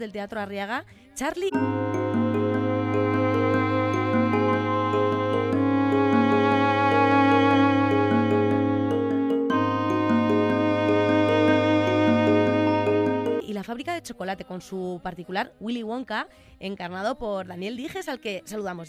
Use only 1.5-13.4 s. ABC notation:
X:1
M:5/4
L:1/16
Q:1/4=151
K:Abmix
V:1 name="Glockenspiel"
b6- b z12 z | z8 a c'6- c' z4 | z16 z4 | z16 z4 |
c'6- c' z12 z | z12 b6- b z |]
V:2 name="Kalimba"
C4 G2 B,2 A2 C4 A2 C2 B2 | C4 G2 B,2 A2 C4 A2 C2 B2 | D4 A2 B,2 A2 D4 B2 D2 B2 | D4 A2 B,2 A2 D4 B2 D2 B2 |
C4 G2 B,2 A2 C4 A2 C2 B2 | C4 G2 B,2 A2 C4 A2 C2 B2 |]
V:3 name="Viola"
C16- C4- | C16- C4 | D16- D4- | D16- D2 z2 |
E16- E4- | E16- E4 |]
V:4 name="Bass clarinet" clef=bass
A,,16- A,,4- | A,,16- A,,4 | A,,16- A,,4- | A,,16- A,,4 |
A,,16- A,,4- | A,,16- A,,4 |]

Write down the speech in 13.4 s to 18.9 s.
y la fábrica de chocolate con su particular Willy Wonka, encarnado por Daniel Dijes, al que saludamos